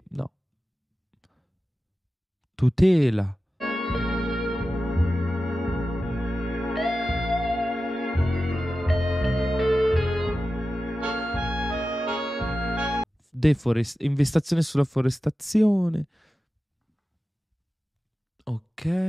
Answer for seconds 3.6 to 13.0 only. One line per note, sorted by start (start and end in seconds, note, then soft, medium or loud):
3.60 6.00 G#3 medium
3.60 6.00 A#3 medium
3.60 6.00 C#4 medium
3.60 6.00 F4 medium
3.60 3.92 C#5 medium
3.90 4.57 A#1 loud
3.95 4.62 A#4 loud
4.60 4.94 A#1 medium
4.96 5.63 F2 medium
5.68 6.00 A#1 medium
6.02 7.05 A#1 loud
6.02 8.13 A#3 medium
6.02 8.13 C#4 medium
6.02 8.14 F4 medium
6.02 8.13 G#4 medium
6.77 8.84 F5 loud
7.09 7.42 A#1 medium
8.15 8.82 F1 loud
8.15 8.52 E3 medium
8.15 8.52 A#3 medium
8.15 8.52 C#4 medium
8.15 8.52 F#4 medium
8.52 10.27 A3 medium
8.52 10.28 C4 medium
8.52 10.27 D#4 medium
8.52 10.25 F4 medium
8.86 9.19 F1 medium
8.86 9.23 D#5 medium
9.21 9.89 C2 loud
9.25 9.58 D#5 medium
9.59 9.93 A4 medium
9.92 10.25 F1 medium
9.96 10.29 G#4 medium
10.25 11.30 A#1 medium
10.25 13.04 A#3 medium
10.25 13.04 C#4 medium
10.25 13.04 F4 medium
10.25 13.04 G#4 medium
11.02 11.09 A4 medium
11.02 11.09 C#5 medium
11.02 11.38 F5 medium
11.34 11.67 A#1 medium
11.34 11.73 G#5 medium
11.71 12.06 D#5 medium
12.07 12.16 G#4 medium
12.07 12.13 A#4 medium
12.07 12.42 C#5 medium
12.40 13.04 A#1 medium
12.40 12.75 F5 medium
12.77 12.86 C#5 medium
12.77 12.86 F5 medium
12.77 13.04 G#5 medium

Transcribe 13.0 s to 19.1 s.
deforest- investazione sulla forestazione. Ok,